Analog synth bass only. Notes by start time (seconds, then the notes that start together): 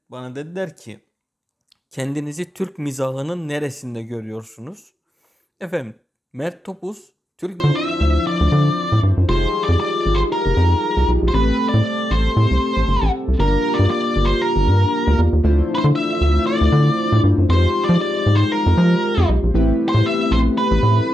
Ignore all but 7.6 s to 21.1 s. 7.64 D3
8.01 D2
8.41 D2
8.52 D3
8.92 A2
9.03 G2
9.17 F#2
9.29 F1
9.69 F2
10.06 G#1
10.46 F1
10.57 F2
10.97 C2
11.08 B1
11.22 A#1
11.34 A1
11.74 A2
12.11 A1
12.37 A2
12.51 C2
12.77 A1
12.88 G1
13.02 A1
13.28 C2
13.39 G1
13.79 G2
14.16 G1
14.56 G1
14.67 G2
15.07 D2
15.19 E2
15.33 D#2
15.44 D2
15.84 D3
16.21 D2
16.61 D2
16.72 D3
17.12 A2
17.24 G2
17.38 F#2
17.49 F2
17.89 F3
18.26 G#2
18.66 F2
18.77 F3
19.18 F2
19.29 B1
19.43 A#1
19.54 A1
19.94 A2
20.31 A#1
20.71 A1
20.83 A2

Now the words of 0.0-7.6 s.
Bana dediler ki kendinizi Türk mizahının neresinde görüyorsunuz? Efendim Mert Topuz Türk